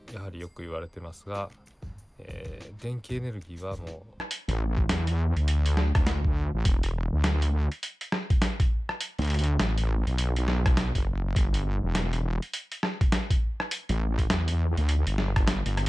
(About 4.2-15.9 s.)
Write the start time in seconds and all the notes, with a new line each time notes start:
4.31 closed hi-hat
4.48 A1, closed hi-hat
4.78 kick
4.89 E2, snare, closed hi-hat
5.07 closed hi-hat
5.36 D2, closed hi-hat
5.48 closed hi-hat
5.66 closed hi-hat
5.77 snare
5.95 D2, kick, cross-stick, closed hi-hat
6.07 snare, closed hi-hat
6.25 kick
6.54 A1
6.65 E1, kick, closed hi-hat
6.83 closed hi-hat
7.13 D2
7.24 snare, closed hi-hat
7.42 closed hi-hat
7.72 closed hi-hat
7.83 closed hi-hat
8.01 closed hi-hat
8.12 cross-stick, snare
8.30 kick, closed hi-hat
8.42 snare, closed hi-hat
8.60 kick, closed hi-hat
8.89 cross-stick
9.01 closed hi-hat
9.19 D2, closed hi-hat
9.22 closed hi-hat
9.25 closed hi-hat
9.27 closed hi-hat
9.30 closed hi-hat
9.34 closed hi-hat
9.39 closed hi-hat
9.44 closed hi-hat
9.59 A1, snare, closed hi-hat
9.78 closed hi-hat
10.07 B1, closed hi-hat
10.18 closed hi-hat
10.36 closed hi-hat
10.48 snare
10.66 kick, cross-stick, closed hi-hat
10.77 snare, closed hi-hat
10.95 F#1, kick, closed hi-hat
11.36 G1, kick, closed hi-hat
11.54 closed hi-hat
11.84 E1
11.95 snare, closed hi-hat
12.13 closed hi-hat
12.42 closed hi-hat
12.54 closed hi-hat
12.72 closed hi-hat
12.83 cross-stick, snare
13.01 kick, closed hi-hat
13.12 snare, closed hi-hat
13.30 kick, closed hi-hat
13.60 cross-stick
13.71 closed hi-hat
13.89 A1, closed hi-hat
14.19 kick, closed hi-hat
14.30 E2, snare, closed hi-hat
14.48 closed hi-hat
14.77 D2, closed hi-hat
14.89 closed hi-hat
15.07 G1, closed hi-hat
15.18 snare
15.36 kick, cross-stick, closed hi-hat
15.48 snare, closed hi-hat
15.66 G1, closed hi-hat
15.77 cross-stick, closed hi-hat